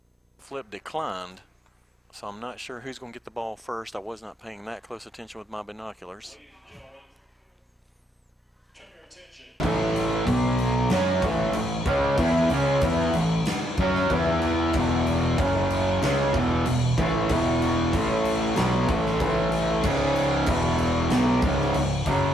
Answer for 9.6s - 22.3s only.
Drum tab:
CC |x-x-x-x-x-x-x-x-|x-x-x-x-x-x-x-x-|x-x-x-x-x-x-x-x-|x-x-x-x-x-x-x-x-|
SD |--------o-------|--------o--o----|--------o-------|--------o--o----|
BD |o---o-----o---o-|o---o-----o-o---|o---o-----o---o-|o---o-----o-o---|

CC |x-x-x-x-x-x-x-x-|
SD |--------o--o----|
BD |o---o-----o---o-|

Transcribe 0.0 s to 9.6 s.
flip declined, so I'm not sure who's going to get the ball first. I was not paying that close attention with my binoculars.